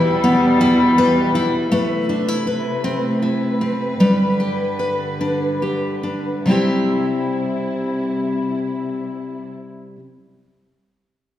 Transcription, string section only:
Already playing: E2 B2 G3
1.72 C3 A3 B4
4.02 G2 D3
6.47 C3 G3 E4

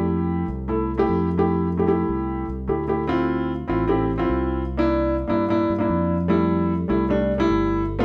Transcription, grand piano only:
Already playing: A3 E4 G4
0.68 A3 E4 A4
0.98 A3 E4 G4
1.38 A3 E4 G4
1.77 A3 E4 G4
1.87 A3 E4 G4
2.68 A3 E4 G4
2.88 A3 E4 G4
3.07 C4 E4 F4
3.68 C4 E4 F4
3.87 C4 E4 G4
4.18 C4 E4 F4
4.77 A#3 D4 E4
5.28 A#3 D4 E4
5.49 A#3 D4 E4
5.79 A#3 D4 E4
6.28 G3 A3 E4
6.88 G3 A3 E4
7.09 G3 A3 D4
7.38 G3 A3 E4
7.99 A3 B3 F4

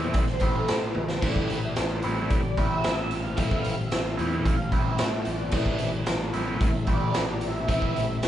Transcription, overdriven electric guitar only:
Already playing: E3 A3 C4 E4
0.42 E3 A3 C4 E4
1.22 E3 A3 C4 E4
2.04 E3 A3 C4 E4
2.58 E3 A3 C4 E4
3.37 E3 A3 C4 E4
4.18 E3 A3 C4 E4
4.72 E3 A3 C4 E4
5.52 E3 A3 C4 E4
6.34 E3 A3 C4 E4
6.88 E3 A3 C4 E4
7.68 E3 A3 C4 E4

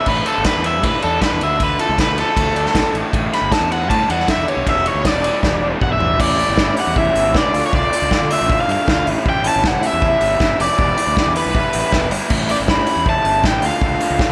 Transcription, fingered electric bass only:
0.07 A1
0.38 G1
0.57 E2
0.83 A2
1.04 E2
1.32 E2
1.41 D2
1.89 C#2
2.07 D2
2.37 D2
2.75 B1
2.94 A1
3.13 A1
3.41 G1
3.61 E2
3.90 A2
4.09 E2
4.38 E2
4.57 B1
4.67 E1
4.94 D2
5.13 E1
5.43 E1
5.81 B1
6.01 A1
6.20 A1
6.48 G1
6.68 A2
6.87 E2
7.15 G1
7.35 C#2
7.54 D2
7.73 C#2
8.02 C#2
8.22 D3
8.41 A1
8.68 G2
8.88 D2
9.07 A1
9.26 A1
9.56 G1
9.75 A2
9.93 E2
10.22 G1
10.41 G1
10.60 F1
10.79 E1
11.07 D2
11.27 E2
11.46 B1
11.75 A1
11.93 E1
12.11 G1
12.31 A1
12.60 G1
12.77 A2
12.96 E2
13.24 G1
13.44 A1
13.62 D2
13.81 C#2
14.10 C#2

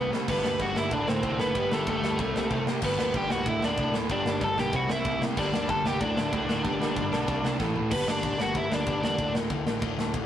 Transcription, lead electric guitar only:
0.30 B3 B4
0.61 F#4 F#5
0.77 E4 E5
0.93 D4 D5
1.08 C4 C5
1.40 B3 B4
1.73 A3 A4
1.89 A3 A4
2.85 B3 B4
3.16 G4 G5
3.31 F#4 F#5
3.48 E4 E5
3.64 D4 D5
4.11 D4 D5
4.44 A4 A5
4.59 G4 G5
4.75 F#4 F#5
4.92 E4 E5
5.38 D4 D5
5.69 A4 A5
5.86 G4 G5
6.00 D4 D5
7.92 B3 B4
8.08 D4 D5
8.41 F#4 F#5
8.57 E4 E5
8.72 D4 D5
9.03 D4 D5

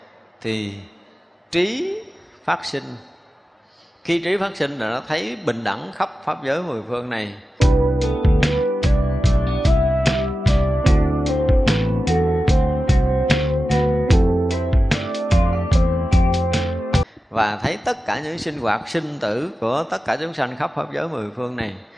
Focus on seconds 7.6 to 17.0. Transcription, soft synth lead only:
Already playing: B4
8.03 A4
8.45 B4
8.86 D5
9.26 D5
9.67 E5
10.48 D5
11.29 C5
11.69 B4
12.09 A4
12.50 C5
12.92 C5
13.72 B4
14.13 A4
14.53 C5
14.94 D5
15.75 C5
16.16 C5
16.96 B4

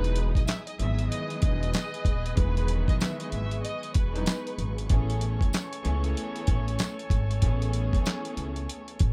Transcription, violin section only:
Already playing: B4
0.36 D#5
0.48 E5
0.67 D#5
0.80 E5
1.11 D#5
1.43 D#5
2.38 B4
2.88 D#5
3.01 E5
3.20 D#5
3.32 E5
3.63 D#5
3.96 B4

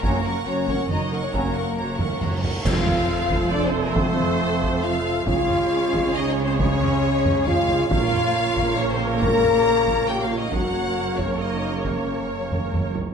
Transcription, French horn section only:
0.04 A#3
0.47 C#4
0.90 D#4
1.25 C#4
1.35 A#3
2.66 F4
3.53 D4
3.70 C4
3.83 A#3
3.97 C4
4.84 F4
5.27 F4
6.17 D#4
6.34 C#4
6.47 C4
6.60 C#4
7.46 F4
7.89 F4
8.79 C#4
8.95 C4
9.09 A#3
9.23 A#4
10.11 G4
10.27 F4
10.42 D#4
10.55 F#4
11.20 C#4
11.42 D#4
11.86 C#4

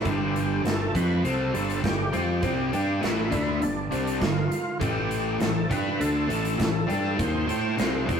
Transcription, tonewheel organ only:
0.07 G4
0.65 A4
0.95 B4
1.26 A4
1.84 G4
2.43 G4
3.02 E4
3.63 D4
4.23 F4
4.82 G4
5.41 A4
5.71 B4
6.01 A4
6.61 A4
7.20 C5
7.80 C5

